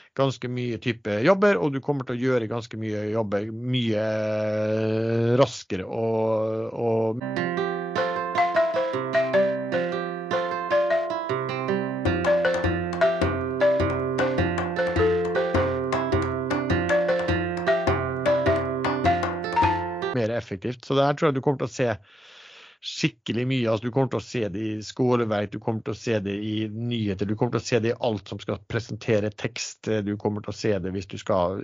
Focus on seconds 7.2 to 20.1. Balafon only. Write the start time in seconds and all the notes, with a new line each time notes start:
7.98 C5
8.38 F5
8.56 E5
8.76 C5
9.15 E5
9.34 D5
9.74 C5
10.33 C5
10.72 D5
10.90 E5
12.27 D5
12.45 C5
13.01 E5
13.61 D5
14.20 C5
14.79 C5
14.99 A4
15.36 C5
15.57 C5
16.90 D5
17.08 C5
17.68 E5
18.26 D5
18.46 E5
19.06 F5
19.56 A#5
19.63 A5